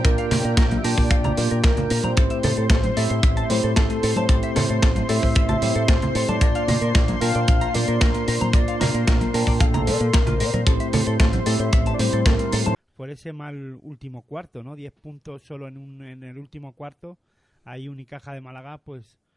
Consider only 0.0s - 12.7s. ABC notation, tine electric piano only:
X:1
M:4/4
L:1/8
Q:1/4=113
K:Aphr
V:1 name="Tine electric piano"
[B,DFd]3 [B,DFga]2 [B,DFd]3 | [A,CEGc]3 [A,CEGe]2 [A,CEGc]3 | [A,CEGc]3 [A,CEGe]2 [A,CEGc]3 | [B,DFda]3 [B,DFga]2 [B,DFd]3 |
[B,DFd]3 [B,DFga]2 z3 | [A,CEGc]3 [A,CEGe]2 [G,CEGc]3 |]